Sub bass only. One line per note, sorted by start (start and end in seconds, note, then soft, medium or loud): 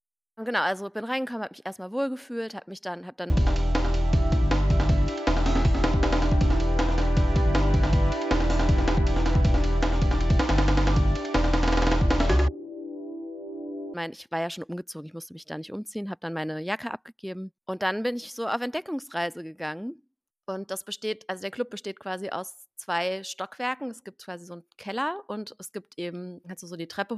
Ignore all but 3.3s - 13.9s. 3.37 4.31 E1 loud
4.42 5.07 G1 medium
5.27 6.39 E1 loud
6.41 7.34 E1 loud
7.45 8.10 G1 medium
8.30 9.43 E1 loud
9.45 10.38 E1 loud
10.49 11.14 G1 medium
11.35 12.31 E1 loud
12.30 12.47 C#2 medium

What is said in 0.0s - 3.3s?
Und genau, also bin reingekommen, habe mich erstmal wohl gefühlt, habe mich dann, habe dann